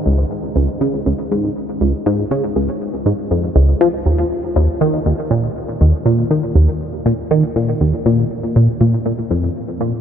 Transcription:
\new Staff \with { instrumentName = "Synth arpeggio sound" } { \clef bass \time 4/4 \key des \major \tempo 4 = 120 des,8 r8 des,16 r16 des8 des,8 aes,8 r8 des,16 r16 | aes,8 des16 r16 des,16 r8. aes,8 f,8 des,8 f8 | ees,8 r8 ees,16 r16 ees8 ees,8 bes,8 r8 ees,16 r16 | bes,8 ees16 r16 ees,16 r8. bes,8 ees16 r16 bes,8 ees,16 r16 |
bes,8 r8 bes,16 r16 bes,8 bes,8 f,8 r8 bes,16 r16 | }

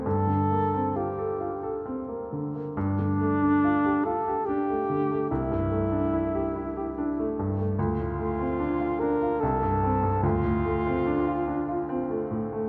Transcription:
<<
  \new Staff \with { instrumentName = "Alto saxophone" } { \time 3/4 \key g \dorian \tempo 4 = 72 a'4 g'4 r4 | d'4. a'8 g'4 | e'2~ e'8 r8 | f'4. bes'8 a'4 |
f'2~ f'8 r8 | }
  \new Staff \with { instrumentName = "Grand piano" } { \time 3/4 \key g \dorian g,16 d16 bes16 c'16 f'16 a'16 f'16 a'16 c'16 bes16 d16 bes16 | g,16 d16 a16 d'16 f'16 g'16 f'16 g'16 d'16 a16 d16 a16 | c,16 g,16 a16 d'16 e'16 g'16 e'16 g'16 d'16 a16 g,16 a16 | d,16 a,16 a16 c'16 d'16 f'16 d'16 f'16 c,16 g,16 c'16 g,16 |
d,16 a,16 a16 c'16 d'16 f'16 d'16 f'16 c'16 a16 a,16 a16 | }
>>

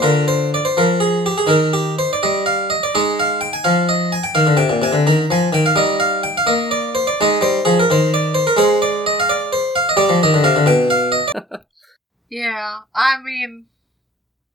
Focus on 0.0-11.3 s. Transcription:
<<
  \new Staff \with { instrumentName = "Harpsichord" } { \time 12/8 \key aes \lydian \tempo 4. = 84 << { bes'8 c''8 d''16 c''16 bes'8 aes'8 g'16 aes'16 bes'8 g'8 c''16 d''16 ees''8 f''8 ees''16 d''16 | ees''8 f''8 g''16 aes''16 f''8 ees''8 aes''16 g''16 f''8 g''8 aes''8 bes''8 aes''8 g''16 f''16 | ees''8 f''8 g''16 f''16 ees''8 d''8 c''16 d''16 ees''8 c''8 aes'16 bes'16 c''8 d''8 c''16 bes'16 | \key g \phrygian c''8 d''8 ees''16 f''16 d''8 c''8 f''16 ees''16 d''8 ees''8 f''8 g''8 f''8 ees''16 d''16 | } \\ { f'2. ees'2. | ees'1. | ees'2. ees'2. | aes'2. g'2. | } >> }
  \new Staff \with { instrumentName = "Harpsichord" } { \clef bass \time 12/8 \key aes \lydian d4. f4. ees4. g4. | aes4. f4. ees16 d16 c16 bes,16 c16 d16 ees8 f8 ees8 | g4. bes4. aes8 g8 f8 ees4. | \key g \phrygian aes2. g16 f16 ees16 d16 c16 d16 b,4. | }
>>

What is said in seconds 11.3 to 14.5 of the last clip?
Yeah, I mean,